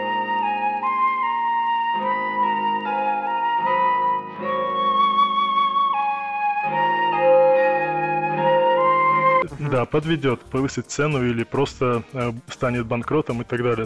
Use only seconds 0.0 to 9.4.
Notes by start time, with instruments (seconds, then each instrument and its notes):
Already playing: harp A#1 G#3 C4 D#4 G#4 A#4 C5 D#5, flute A#5
0.43 flute G#5
0.83 flute C6
1.23 flute A#5
1.93 harp G#1 G#3 B3
1.99 harp D#4 A#4, flute B5
2.43 harp F#4 A#4, flute A#5
2.85 harp B4 F5, flute G#5
3.27 flute A#5
3.58 harp G#1 F#3 B3
3.64 harp F#4 A#4 B4 D#5, flute B5
4.34 harp G#1 G#3
4.38 harp C#4 F#4 C#5
4.43 harp A#4, flute C#6
5.93 flute G#5
6.63 harp D#2 G#3 C#4
6.69 harp F4 A#4, flute A#5
7.12 harp C5 D#5, flute G#5
7.48 harp D#2 G#3 C#4
7.54 harp F4 A#4 F5 A#5
8.29 harp D#2 G3
8.33 harp C4 F4 A#4
8.37 harp F5 G#5, flute A#5
8.77 flute C6
9.08 harp D#2 G#3
9.12 harp C4 F4 A#4